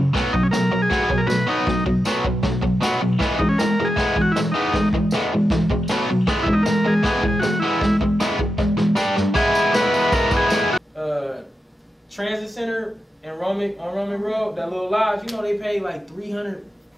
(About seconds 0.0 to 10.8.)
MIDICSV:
0, 0, Header, 1, 4, 480
1, 0, Start_track
1, 0, Tempo, 383877
1, 188, Time_signature, 4, 2, 24, 8
1, 13478, End_track
2, 0, Start_track
2, 0, Title_t, "Transistor combo organ"
2, 0, Program_c, 0, 18
2, 409, Note_on_c, 0, 63, 78
2, 538, Note_on_c, 0, 61, 81
2, 540, Note_off_c, 0, 63, 0
2, 593, Note_off_c, 0, 61, 0
2, 640, Note_on_c, 0, 70, 89
2, 1021, Note_off_c, 0, 70, 0
2, 1028, Note_on_c, 0, 68, 97
2, 1474, Note_on_c, 0, 70, 102
2, 1517, Note_off_c, 0, 68, 0
2, 1585, Note_on_c, 0, 71, 100
2, 1597, Note_off_c, 0, 70, 0
2, 1848, Note_off_c, 0, 71, 0
2, 1862, Note_on_c, 0, 63, 79
2, 2304, Note_off_c, 0, 63, 0
2, 4238, Note_on_c, 0, 63, 82
2, 4353, Note_off_c, 0, 63, 0
2, 4362, Note_on_c, 0, 61, 82
2, 4481, Note_on_c, 0, 70, 97
2, 4488, Note_off_c, 0, 61, 0
2, 4812, Note_on_c, 0, 68, 103
2, 4854, Note_off_c, 0, 70, 0
2, 5270, Note_on_c, 0, 66, 95
2, 5273, Note_off_c, 0, 68, 0
2, 5398, Note_on_c, 0, 64, 86
2, 5407, Note_off_c, 0, 66, 0
2, 5516, Note_off_c, 0, 64, 0
2, 5646, Note_on_c, 0, 63, 77
2, 6110, Note_off_c, 0, 63, 0
2, 8041, Note_on_c, 0, 64, 84
2, 8166, Note_on_c, 0, 63, 88
2, 8188, Note_off_c, 0, 64, 0
2, 8291, Note_on_c, 0, 70, 108
2, 8297, Note_off_c, 0, 63, 0
2, 8597, Note_on_c, 0, 68, 105
2, 8681, Note_off_c, 0, 70, 0
2, 9090, Note_off_c, 0, 68, 0
2, 9105, Note_on_c, 0, 68, 92
2, 9249, Note_on_c, 0, 66, 90
2, 9262, Note_off_c, 0, 68, 0
2, 9492, Note_off_c, 0, 66, 0
2, 9499, Note_on_c, 0, 64, 73
2, 9962, Note_off_c, 0, 64, 0
2, 11696, Note_on_c, 0, 68, 100
2, 12185, Note_on_c, 0, 71, 100
2, 12193, Note_off_c, 0, 68, 0
2, 12666, Note_on_c, 0, 70, 102
2, 12678, Note_off_c, 0, 71, 0
2, 12912, Note_off_c, 0, 70, 0
2, 12963, Note_on_c, 0, 68, 90
2, 13382, Note_off_c, 0, 68, 0
2, 13419, Note_on_c, 0, 66, 87
2, 13478, Note_off_c, 0, 66, 0
2, 13478, End_track
3, 0, Start_track
3, 0, Title_t, "Overdriven electric guitar"
3, 0, Program_c, 1, 29
3, 0, Note_on_c, 1, 42, 75
3, 0, Note_on_c, 1, 49, 85
3, 162, Note_off_c, 1, 42, 0
3, 162, Note_off_c, 1, 49, 0
3, 167, Note_on_c, 1, 47, 80
3, 182, Note_on_c, 1, 54, 84
3, 187, Note_on_c, 1, 59, 92
3, 397, Note_off_c, 1, 47, 0
3, 402, Note_off_c, 1, 54, 0
3, 411, Note_off_c, 1, 59, 0
3, 412, Note_on_c, 1, 47, 60
3, 417, Note_on_c, 1, 54, 65
3, 634, Note_off_c, 1, 47, 0
3, 636, Note_off_c, 1, 54, 0
3, 659, Note_on_c, 1, 47, 73
3, 663, Note_on_c, 1, 54, 79
3, 876, Note_off_c, 1, 47, 0
3, 879, Note_off_c, 1, 54, 0
3, 895, Note_on_c, 1, 47, 72
3, 897, Note_on_c, 1, 54, 65
3, 1109, Note_off_c, 1, 47, 0
3, 1115, Note_off_c, 1, 54, 0
3, 1124, Note_on_c, 1, 47, 89
3, 1145, Note_on_c, 1, 54, 95
3, 1149, Note_on_c, 1, 59, 96
3, 1351, Note_off_c, 1, 47, 0
3, 1363, Note_off_c, 1, 54, 0
3, 1366, Note_on_c, 1, 47, 55
3, 1369, Note_off_c, 1, 59, 0
3, 1378, Note_on_c, 1, 54, 70
3, 1577, Note_off_c, 1, 54, 0
3, 1578, Note_off_c, 1, 47, 0
3, 1592, Note_on_c, 1, 54, 76
3, 1593, Note_on_c, 1, 47, 67
3, 1820, Note_off_c, 1, 54, 0
3, 1821, Note_off_c, 1, 47, 0
3, 1837, Note_on_c, 1, 47, 80
3, 1840, Note_on_c, 1, 54, 88
3, 1856, Note_on_c, 1, 59, 89
3, 2068, Note_off_c, 1, 47, 0
3, 2070, Note_off_c, 1, 54, 0
3, 2081, Note_off_c, 1, 59, 0
3, 2083, Note_on_c, 1, 47, 72
3, 2085, Note_on_c, 1, 54, 72
3, 2305, Note_off_c, 1, 47, 0
3, 2305, Note_off_c, 1, 54, 0
3, 2325, Note_on_c, 1, 54, 75
3, 2328, Note_on_c, 1, 47, 60
3, 2545, Note_off_c, 1, 54, 0
3, 2546, Note_off_c, 1, 47, 0
3, 2573, Note_on_c, 1, 47, 92
3, 2583, Note_on_c, 1, 54, 97
3, 2588, Note_on_c, 1, 59, 88
3, 2798, Note_off_c, 1, 47, 0
3, 2803, Note_off_c, 1, 54, 0
3, 2806, Note_off_c, 1, 59, 0
3, 2814, Note_on_c, 1, 47, 72
3, 2826, Note_on_c, 1, 54, 77
3, 3028, Note_off_c, 1, 47, 0
3, 3034, Note_off_c, 1, 54, 0
3, 3047, Note_on_c, 1, 47, 74
3, 3058, Note_on_c, 1, 54, 87
3, 3264, Note_off_c, 1, 47, 0
3, 3270, Note_off_c, 1, 54, 0
3, 3283, Note_on_c, 1, 47, 58
3, 3291, Note_on_c, 1, 54, 78
3, 3502, Note_off_c, 1, 47, 0
3, 3506, Note_off_c, 1, 54, 0
3, 3522, Note_on_c, 1, 47, 93
3, 3540, Note_on_c, 1, 54, 81
3, 3551, Note_on_c, 1, 59, 87
3, 3751, Note_off_c, 1, 47, 0
3, 3759, Note_off_c, 1, 54, 0
3, 3765, Note_off_c, 1, 59, 0
3, 3772, Note_on_c, 1, 54, 73
3, 3774, Note_on_c, 1, 47, 72
3, 3986, Note_off_c, 1, 54, 0
3, 3987, Note_off_c, 1, 47, 0
3, 3993, Note_on_c, 1, 52, 78
3, 4009, Note_on_c, 1, 56, 84
3, 4017, Note_on_c, 1, 59, 87
3, 4226, Note_off_c, 1, 52, 0
3, 4234, Note_off_c, 1, 56, 0
3, 4237, Note_off_c, 1, 59, 0
3, 4249, Note_on_c, 1, 56, 68
3, 4255, Note_on_c, 1, 52, 60
3, 4464, Note_off_c, 1, 56, 0
3, 4466, Note_off_c, 1, 52, 0
3, 4504, Note_on_c, 1, 52, 71
3, 4508, Note_on_c, 1, 56, 89
3, 4711, Note_off_c, 1, 52, 0
3, 4713, Note_off_c, 1, 56, 0
3, 4747, Note_on_c, 1, 52, 64
3, 4751, Note_on_c, 1, 56, 76
3, 4939, Note_off_c, 1, 52, 0
3, 4954, Note_off_c, 1, 56, 0
3, 4954, Note_on_c, 1, 52, 86
3, 4972, Note_on_c, 1, 56, 92
3, 4977, Note_on_c, 1, 59, 97
3, 5185, Note_off_c, 1, 52, 0
3, 5194, Note_off_c, 1, 56, 0
3, 5197, Note_off_c, 1, 59, 0
3, 5208, Note_on_c, 1, 52, 61
3, 5216, Note_on_c, 1, 56, 70
3, 5422, Note_off_c, 1, 52, 0
3, 5426, Note_off_c, 1, 56, 0
3, 5459, Note_on_c, 1, 56, 78
3, 5467, Note_on_c, 1, 52, 78
3, 5662, Note_off_c, 1, 52, 0
3, 5668, Note_off_c, 1, 56, 0
3, 5677, Note_on_c, 1, 52, 87
3, 5687, Note_on_c, 1, 56, 90
3, 5701, Note_on_c, 1, 59, 95
3, 5906, Note_off_c, 1, 52, 0
3, 5911, Note_off_c, 1, 56, 0
3, 5918, Note_off_c, 1, 59, 0
3, 5937, Note_on_c, 1, 52, 75
3, 5943, Note_on_c, 1, 56, 83
3, 6146, Note_off_c, 1, 52, 0
3, 6150, Note_off_c, 1, 56, 0
3, 6175, Note_on_c, 1, 52, 67
3, 6181, Note_on_c, 1, 56, 73
3, 6386, Note_off_c, 1, 52, 0
3, 6389, Note_off_c, 1, 56, 0
3, 6422, Note_on_c, 1, 52, 99
3, 6431, Note_on_c, 1, 56, 96
3, 6440, Note_on_c, 1, 59, 108
3, 6639, Note_off_c, 1, 52, 0
3, 6643, Note_off_c, 1, 56, 0
3, 6648, Note_off_c, 1, 59, 0
3, 6668, Note_on_c, 1, 56, 79
3, 6670, Note_on_c, 1, 52, 75
3, 6872, Note_off_c, 1, 56, 0
3, 6873, Note_off_c, 1, 52, 0
3, 6897, Note_on_c, 1, 52, 77
3, 6900, Note_on_c, 1, 56, 78
3, 7107, Note_off_c, 1, 52, 0
3, 7108, Note_off_c, 1, 56, 0
3, 7136, Note_on_c, 1, 52, 71
3, 7137, Note_on_c, 1, 56, 71
3, 7346, Note_off_c, 1, 52, 0
3, 7347, Note_off_c, 1, 56, 0
3, 7374, Note_on_c, 1, 47, 91
3, 7391, Note_on_c, 1, 54, 90
3, 7394, Note_on_c, 1, 59, 96
3, 7595, Note_off_c, 1, 47, 0
3, 7604, Note_off_c, 1, 54, 0
3, 7605, Note_off_c, 1, 59, 0
3, 7626, Note_on_c, 1, 47, 67
3, 7627, Note_on_c, 1, 54, 74
3, 7832, Note_off_c, 1, 47, 0
3, 7832, Note_off_c, 1, 54, 0
3, 7843, Note_on_c, 1, 52, 78
3, 7861, Note_on_c, 1, 56, 93
3, 7869, Note_on_c, 1, 59, 92
3, 8070, Note_off_c, 1, 52, 0
3, 8079, Note_off_c, 1, 56, 0
3, 8083, Note_off_c, 1, 59, 0
3, 8096, Note_on_c, 1, 56, 69
3, 8098, Note_on_c, 1, 52, 58
3, 8307, Note_off_c, 1, 56, 0
3, 8309, Note_off_c, 1, 52, 0
3, 8324, Note_on_c, 1, 52, 74
3, 8328, Note_on_c, 1, 56, 91
3, 8542, Note_off_c, 1, 52, 0
3, 8544, Note_off_c, 1, 56, 0
3, 8566, Note_on_c, 1, 52, 67
3, 8577, Note_on_c, 1, 56, 77
3, 8783, Note_off_c, 1, 52, 0
3, 8789, Note_off_c, 1, 56, 0
3, 8797, Note_on_c, 1, 52, 88
3, 8809, Note_on_c, 1, 56, 98
3, 8824, Note_on_c, 1, 59, 99
3, 9026, Note_off_c, 1, 52, 0
3, 9035, Note_off_c, 1, 56, 0
3, 9041, Note_on_c, 1, 52, 66
3, 9043, Note_off_c, 1, 59, 0
3, 9049, Note_on_c, 1, 56, 74
3, 9262, Note_off_c, 1, 52, 0
3, 9265, Note_off_c, 1, 56, 0
3, 9289, Note_on_c, 1, 52, 70
3, 9307, Note_on_c, 1, 56, 85
3, 9506, Note_off_c, 1, 52, 0
3, 9515, Note_off_c, 1, 56, 0
3, 9537, Note_on_c, 1, 52, 91
3, 9541, Note_on_c, 1, 56, 107
3, 9554, Note_on_c, 1, 59, 90
3, 9754, Note_off_c, 1, 52, 0
3, 9754, Note_off_c, 1, 56, 0
3, 9769, Note_off_c, 1, 59, 0
3, 9769, Note_on_c, 1, 52, 68
3, 9769, Note_on_c, 1, 56, 75
3, 9987, Note_off_c, 1, 52, 0
3, 9987, Note_off_c, 1, 56, 0
3, 10019, Note_on_c, 1, 52, 56
3, 10028, Note_on_c, 1, 56, 65
3, 10233, Note_off_c, 1, 52, 0
3, 10237, Note_off_c, 1, 56, 0
3, 10258, Note_on_c, 1, 52, 89
3, 10261, Note_on_c, 1, 56, 97
3, 10275, Note_on_c, 1, 59, 114
3, 10473, Note_off_c, 1, 52, 0
3, 10477, Note_off_c, 1, 56, 0
3, 10488, Note_on_c, 1, 52, 64
3, 10491, Note_off_c, 1, 59, 0
3, 10492, Note_on_c, 1, 56, 74
3, 10708, Note_off_c, 1, 52, 0
3, 10710, Note_off_c, 1, 56, 0
3, 10736, Note_on_c, 1, 52, 69
3, 10736, Note_on_c, 1, 56, 89
3, 10952, Note_off_c, 1, 52, 0
3, 10952, Note_off_c, 1, 56, 0
3, 10967, Note_on_c, 1, 52, 69
3, 10976, Note_on_c, 1, 56, 75
3, 11188, Note_off_c, 1, 52, 0
3, 11193, Note_off_c, 1, 56, 0
3, 11196, Note_on_c, 1, 55, 91
3, 11211, Note_on_c, 1, 62, 92
3, 11224, Note_on_c, 1, 67, 99
3, 11433, Note_off_c, 1, 55, 0
3, 11440, Note_off_c, 1, 62, 0
3, 11447, Note_off_c, 1, 67, 0
3, 11458, Note_on_c, 1, 55, 72
3, 11460, Note_on_c, 1, 62, 81
3, 11674, Note_off_c, 1, 55, 0
3, 11676, Note_off_c, 1, 62, 0
3, 11680, Note_on_c, 1, 52, 82
3, 11706, Note_on_c, 1, 56, 89
3, 11717, Note_on_c, 1, 59, 100
3, 11728, Note_on_c, 1, 64, 94
3, 12145, Note_off_c, 1, 52, 0
3, 12160, Note_on_c, 1, 52, 80
3, 12163, Note_off_c, 1, 56, 0
3, 12178, Note_on_c, 1, 56, 80
3, 12187, Note_off_c, 1, 59, 0
3, 12192, Note_on_c, 1, 59, 85
3, 12198, Note_off_c, 1, 64, 0
3, 12213, Note_on_c, 1, 64, 92
3, 12391, Note_off_c, 1, 64, 0
3, 12406, Note_on_c, 1, 64, 76
3, 12426, Note_off_c, 1, 59, 0
3, 12431, Note_on_c, 1, 59, 62
3, 12433, Note_off_c, 1, 56, 0
3, 12448, Note_on_c, 1, 56, 68
3, 12637, Note_off_c, 1, 52, 0
3, 12646, Note_off_c, 1, 56, 0
3, 12652, Note_on_c, 1, 52, 91
3, 12661, Note_on_c, 1, 56, 90
3, 12677, Note_off_c, 1, 64, 0
3, 12678, Note_off_c, 1, 59, 0
3, 12683, Note_on_c, 1, 59, 94
3, 12692, Note_on_c, 1, 64, 93
3, 12874, Note_off_c, 1, 64, 0
3, 12889, Note_on_c, 1, 64, 74
3, 12911, Note_off_c, 1, 59, 0
3, 12916, Note_on_c, 1, 59, 62
3, 12925, Note_off_c, 1, 56, 0
3, 12940, Note_on_c, 1, 56, 65
3, 13099, Note_off_c, 1, 52, 0
3, 13114, Note_on_c, 1, 52, 83
3, 13121, Note_off_c, 1, 56, 0
3, 13136, Note_on_c, 1, 56, 78
3, 13148, Note_off_c, 1, 59, 0
3, 13153, Note_on_c, 1, 59, 84
3, 13160, Note_off_c, 1, 64, 0
3, 13175, Note_on_c, 1, 64, 79
3, 13478, Note_off_c, 1, 52, 0
3, 13478, Note_off_c, 1, 56, 0
3, 13478, Note_off_c, 1, 59, 0
3, 13478, Note_off_c, 1, 64, 0
3, 13478, End_track
4, 0, Start_track
4, 0, Title_t, "Drums"
4, 183, Note_on_c, 9, 36, 104
4, 183, Note_on_c, 9, 46, 55
4, 194, Note_on_c, 9, 38, 110
4, 308, Note_off_c, 9, 36, 0
4, 308, Note_off_c, 9, 46, 0
4, 319, Note_off_c, 9, 38, 0
4, 423, Note_on_c, 9, 36, 86
4, 548, Note_off_c, 9, 36, 0
4, 653, Note_on_c, 9, 46, 54
4, 665, Note_on_c, 9, 38, 108
4, 671, Note_on_c, 9, 54, 107
4, 778, Note_off_c, 9, 46, 0
4, 790, Note_off_c, 9, 38, 0
4, 796, Note_off_c, 9, 54, 0
4, 1133, Note_on_c, 9, 46, 46
4, 1137, Note_on_c, 9, 36, 99
4, 1144, Note_on_c, 9, 38, 102
4, 1258, Note_off_c, 9, 46, 0
4, 1262, Note_off_c, 9, 36, 0
4, 1269, Note_off_c, 9, 38, 0
4, 1374, Note_on_c, 9, 36, 81
4, 1499, Note_off_c, 9, 36, 0
4, 1612, Note_on_c, 9, 46, 52
4, 1623, Note_on_c, 9, 38, 113
4, 1624, Note_on_c, 9, 54, 89
4, 1737, Note_off_c, 9, 46, 0
4, 1748, Note_off_c, 9, 38, 0
4, 1749, Note_off_c, 9, 54, 0
4, 2089, Note_on_c, 9, 36, 112
4, 2090, Note_on_c, 9, 46, 54
4, 2101, Note_on_c, 9, 38, 103
4, 2214, Note_off_c, 9, 36, 0
4, 2215, Note_off_c, 9, 46, 0
4, 2226, Note_off_c, 9, 38, 0
4, 2329, Note_on_c, 9, 36, 90
4, 2454, Note_off_c, 9, 36, 0
4, 2566, Note_on_c, 9, 54, 102
4, 2580, Note_on_c, 9, 38, 104
4, 2691, Note_off_c, 9, 54, 0
4, 2705, Note_off_c, 9, 38, 0
4, 2807, Note_on_c, 9, 36, 90
4, 2932, Note_off_c, 9, 36, 0
4, 3029, Note_on_c, 9, 46, 56
4, 3040, Note_on_c, 9, 38, 103
4, 3043, Note_on_c, 9, 36, 96
4, 3154, Note_off_c, 9, 46, 0
4, 3165, Note_off_c, 9, 38, 0
4, 3168, Note_off_c, 9, 36, 0
4, 3283, Note_on_c, 9, 36, 80
4, 3408, Note_off_c, 9, 36, 0
4, 3521, Note_on_c, 9, 46, 55
4, 3532, Note_on_c, 9, 38, 100
4, 3540, Note_on_c, 9, 54, 96
4, 3646, Note_off_c, 9, 46, 0
4, 3657, Note_off_c, 9, 38, 0
4, 3665, Note_off_c, 9, 54, 0
4, 4005, Note_on_c, 9, 36, 107
4, 4005, Note_on_c, 9, 46, 52
4, 4016, Note_on_c, 9, 38, 96
4, 4130, Note_off_c, 9, 36, 0
4, 4130, Note_off_c, 9, 46, 0
4, 4141, Note_off_c, 9, 38, 0
4, 4245, Note_on_c, 9, 36, 83
4, 4370, Note_off_c, 9, 36, 0
4, 4480, Note_on_c, 9, 46, 53
4, 4491, Note_on_c, 9, 38, 119
4, 4495, Note_on_c, 9, 54, 106
4, 4605, Note_off_c, 9, 46, 0
4, 4616, Note_off_c, 9, 38, 0
4, 4620, Note_off_c, 9, 54, 0
4, 4964, Note_on_c, 9, 36, 91
4, 4968, Note_on_c, 9, 46, 50
4, 4979, Note_on_c, 9, 38, 103
4, 5089, Note_off_c, 9, 36, 0
4, 5093, Note_off_c, 9, 46, 0
4, 5104, Note_off_c, 9, 38, 0
4, 5202, Note_on_c, 9, 36, 80
4, 5327, Note_off_c, 9, 36, 0
4, 5441, Note_on_c, 9, 46, 51
4, 5452, Note_on_c, 9, 38, 109
4, 5458, Note_on_c, 9, 54, 90
4, 5566, Note_off_c, 9, 46, 0
4, 5577, Note_off_c, 9, 38, 0
4, 5583, Note_off_c, 9, 54, 0
4, 5919, Note_on_c, 9, 46, 52
4, 5922, Note_on_c, 9, 36, 99
4, 5931, Note_on_c, 9, 38, 116
4, 6044, Note_off_c, 9, 46, 0
4, 6047, Note_off_c, 9, 36, 0
4, 6056, Note_off_c, 9, 38, 0
4, 6161, Note_on_c, 9, 36, 82
4, 6286, Note_off_c, 9, 36, 0
4, 6388, Note_on_c, 9, 54, 92
4, 6395, Note_on_c, 9, 46, 57
4, 6406, Note_on_c, 9, 38, 115
4, 6513, Note_off_c, 9, 54, 0
4, 6520, Note_off_c, 9, 46, 0
4, 6531, Note_off_c, 9, 38, 0
4, 6871, Note_on_c, 9, 46, 54
4, 6878, Note_on_c, 9, 36, 111
4, 6882, Note_on_c, 9, 38, 92
4, 6996, Note_off_c, 9, 46, 0
4, 7003, Note_off_c, 9, 36, 0
4, 7007, Note_off_c, 9, 38, 0
4, 7121, Note_on_c, 9, 36, 84
4, 7246, Note_off_c, 9, 36, 0
4, 7349, Note_on_c, 9, 54, 85
4, 7357, Note_on_c, 9, 46, 61
4, 7368, Note_on_c, 9, 38, 106
4, 7474, Note_off_c, 9, 54, 0
4, 7482, Note_off_c, 9, 46, 0
4, 7494, Note_off_c, 9, 38, 0
4, 7836, Note_on_c, 9, 46, 51
4, 7842, Note_on_c, 9, 36, 107
4, 7847, Note_on_c, 9, 38, 106
4, 7961, Note_off_c, 9, 46, 0
4, 7967, Note_off_c, 9, 36, 0
4, 7972, Note_off_c, 9, 38, 0
4, 8082, Note_on_c, 9, 36, 80
4, 8207, Note_off_c, 9, 36, 0
4, 8319, Note_on_c, 9, 46, 56
4, 8325, Note_on_c, 9, 54, 88
4, 8330, Note_on_c, 9, 38, 113
4, 8444, Note_off_c, 9, 46, 0
4, 8450, Note_off_c, 9, 54, 0
4, 8455, Note_off_c, 9, 38, 0
4, 8795, Note_on_c, 9, 46, 53
4, 8803, Note_on_c, 9, 36, 95
4, 8806, Note_on_c, 9, 38, 101
4, 8920, Note_off_c, 9, 46, 0
4, 8928, Note_off_c, 9, 36, 0
4, 8931, Note_off_c, 9, 38, 0
4, 9045, Note_on_c, 9, 36, 92
4, 9170, Note_off_c, 9, 36, 0
4, 9283, Note_on_c, 9, 46, 52
4, 9294, Note_on_c, 9, 38, 110
4, 9294, Note_on_c, 9, 54, 82
4, 9408, Note_off_c, 9, 46, 0
4, 9419, Note_off_c, 9, 38, 0
4, 9419, Note_off_c, 9, 54, 0
4, 9771, Note_on_c, 9, 36, 109
4, 9775, Note_on_c, 9, 46, 52
4, 9786, Note_on_c, 9, 38, 107
4, 9896, Note_off_c, 9, 36, 0
4, 9900, Note_off_c, 9, 46, 0
4, 9911, Note_off_c, 9, 38, 0
4, 10014, Note_on_c, 9, 36, 82
4, 10139, Note_off_c, 9, 36, 0
4, 10254, Note_on_c, 9, 46, 55
4, 10258, Note_on_c, 9, 54, 81
4, 10265, Note_on_c, 9, 38, 108
4, 10379, Note_off_c, 9, 46, 0
4, 10383, Note_off_c, 9, 54, 0
4, 10390, Note_off_c, 9, 38, 0
4, 10493, Note_on_c, 9, 36, 90
4, 10618, Note_off_c, 9, 36, 0
4, 10731, Note_on_c, 9, 36, 92
4, 10737, Note_on_c, 9, 38, 51
4, 10856, Note_off_c, 9, 36, 0
4, 10862, Note_off_c, 9, 38, 0
4, 10978, Note_on_c, 9, 38, 61
4, 11103, Note_off_c, 9, 38, 0
4, 11209, Note_on_c, 9, 54, 87
4, 11226, Note_on_c, 9, 38, 84
4, 11334, Note_off_c, 9, 54, 0
4, 11351, Note_off_c, 9, 38, 0
4, 11467, Note_on_c, 9, 38, 83
4, 11592, Note_off_c, 9, 38, 0
4, 11694, Note_on_c, 9, 36, 106
4, 11694, Note_on_c, 9, 49, 112
4, 11819, Note_off_c, 9, 36, 0
4, 11819, Note_off_c, 9, 49, 0
4, 11943, Note_on_c, 9, 54, 90
4, 12068, Note_off_c, 9, 54, 0
4, 12179, Note_on_c, 9, 46, 61
4, 12184, Note_on_c, 9, 54, 108
4, 12190, Note_on_c, 9, 38, 120
4, 12304, Note_off_c, 9, 46, 0
4, 12309, Note_off_c, 9, 54, 0
4, 12315, Note_off_c, 9, 38, 0
4, 12429, Note_on_c, 9, 54, 86
4, 12554, Note_off_c, 9, 54, 0
4, 12656, Note_on_c, 9, 36, 102
4, 12656, Note_on_c, 9, 46, 55
4, 12659, Note_on_c, 9, 54, 82
4, 12781, Note_off_c, 9, 36, 0
4, 12781, Note_off_c, 9, 46, 0
4, 12784, Note_off_c, 9, 54, 0
4, 12892, Note_on_c, 9, 54, 80
4, 12898, Note_on_c, 9, 36, 92
4, 13017, Note_off_c, 9, 54, 0
4, 13023, Note_off_c, 9, 36, 0
4, 13133, Note_on_c, 9, 54, 97
4, 13139, Note_on_c, 9, 46, 58
4, 13150, Note_on_c, 9, 38, 110
4, 13258, Note_off_c, 9, 54, 0
4, 13264, Note_off_c, 9, 46, 0
4, 13275, Note_off_c, 9, 38, 0
4, 13478, End_track
0, 0, End_of_file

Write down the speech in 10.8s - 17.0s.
uh transit center in Roman on Romig Road, that little lodge, you know they pay like three hundred